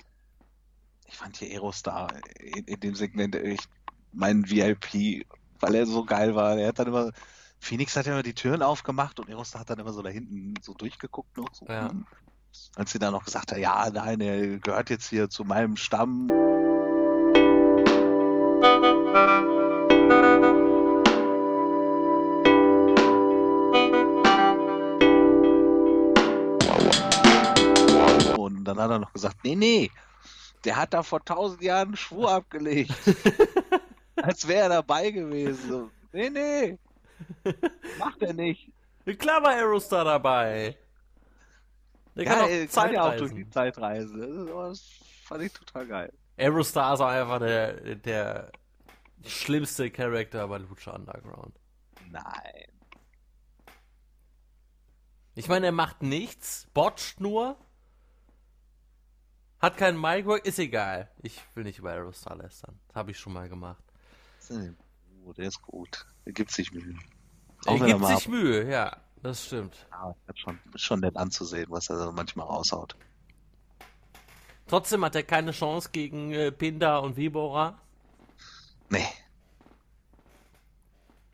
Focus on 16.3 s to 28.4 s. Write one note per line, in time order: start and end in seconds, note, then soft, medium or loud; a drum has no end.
16.30 17.32 D4 medium
16.30 17.32 E4 medium
16.30 26.57 E4 medium
16.30 17.32 G4 medium
16.30 17.32 B4 medium
16.30 26.57 D5 medium
16.39 26.60 B5 medium
17.35 19.87 D4 medium
17.35 19.87 E4 medium
17.35 19.87 G4 medium
17.35 19.87 B4 medium
17.86 snare soft
18.63 18.75 B3 medium
18.82 18.90 B3 medium
19.14 19.22 G3 medium
19.26 19.39 G3 medium
19.90 22.43 D4 medium
19.90 22.43 E4 medium
19.90 22.43 G4 medium
19.90 22.43 B4 medium
20.10 20.20 B3 medium
20.22 20.35 B3 medium
20.42 20.50 B3 medium
21.06 snare soft
22.45 24.98 D4 medium
22.45 24.98 E4 medium
22.45 24.98 G4 medium
22.45 24.98 B4 medium
22.97 snare soft
23.73 23.86 B3 medium
23.92 24.01 B3 medium
24.24 24.33 G3 medium
24.24 snare soft
24.37 24.49 G3 medium
25.01 26.59 D4 medium
25.01 26.59 E4 medium
25.01 26.59 G4 medium
25.01 26.59 B4 medium
26.16 snare medium
26.61 26.91 E1 medium
26.61 28.36 D5 medium
26.61 28.36 G5 medium
26.61 28.36 E6 medium
26.61 kick loud
26.61 closed hi-hat medium
26.61 tambourine soft
26.61 impact medium
26.80 tambourine soft
26.92 tambourine medium
27.12 closed hi-hat medium
27.12 tambourine soft
27.24 snare loud
27.24 closed hi-hat medium
27.24 tambourine soft
27.44 tambourine soft
27.56 28.36 D4 medium
27.56 28.36 E4 medium
27.56 28.36 G4 medium
27.56 28.36 B4 medium
27.56 kick medium
27.56 tambourine medium
27.76 closed hi-hat medium
27.76 tambourine soft
27.88 28.36 D2 loud
27.88 closed hi-hat medium
27.88 tambourine soft
28.07 snare soft
28.07 tambourine soft
28.20 kick loud
28.20 tambourine medium